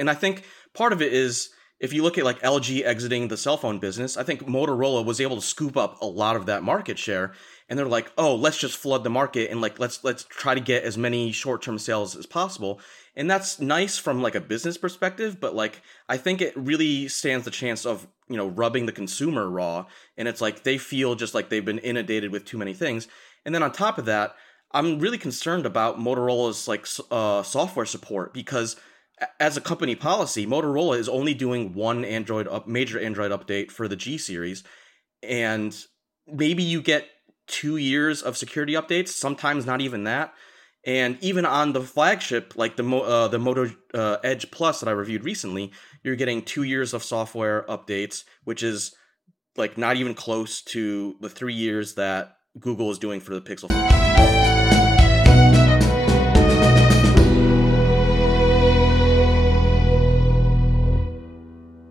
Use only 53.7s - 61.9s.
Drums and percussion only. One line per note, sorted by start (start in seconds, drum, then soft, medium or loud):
53.90 kick medium
53.90 hi-hat pedal medium
53.90 open hi-hat medium
53.90 tambourine soft
54.04 snare soft
54.17 kick medium
54.17 hi-hat pedal medium
54.17 open hi-hat loud
54.17 tambourine soft
54.44 hi-hat pedal medium
54.44 open hi-hat medium
54.44 tambourine medium
54.71 snare loud
54.71 hi-hat pedal medium
54.71 open hi-hat medium
54.71 tambourine medium
54.98 kick medium
54.98 hi-hat pedal medium
54.98 open hi-hat medium
54.98 tambourine soft
55.26 kick loud
55.26 snare medium
55.26 tambourine medium
55.53 snare medium
55.53 tambourine medium
55.81 snare medium
55.81 tambourine loud
56.08 snare medium
56.08 tambourine soft
56.35 kick medium
56.35 snare medium
56.49 snare medium
56.62 snare medium
56.62 tambourine medium
56.76 snare medium
56.90 snare loud
56.90 tambourine medium
57.04 snare medium
57.17 kick loud
57.17 crash medium
57.17 tambourine medium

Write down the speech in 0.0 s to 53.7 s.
And I think part of it is if you look at like LG exiting the cell phone business, I think Motorola was able to scoop up a lot of that market share. And they're like, oh, let's just flood the market and like let's let's try to get as many short term sales as possible. And that's nice from like a business perspective, but like I think it really stands the chance of you know rubbing the consumer raw. And it's like they feel just like they've been inundated with too many things. And then on top of that i'm really concerned about motorola's like uh, software support because as a company policy motorola is only doing one android up major android update for the g series. And maybe you get two years of security updates sometimes not even that and even on the flagship, like the uh, the Moto uh, Edge Plus that I reviewed recently, you're getting two years of software updates, which is like not even close to the three years that Google is doing for the Pixel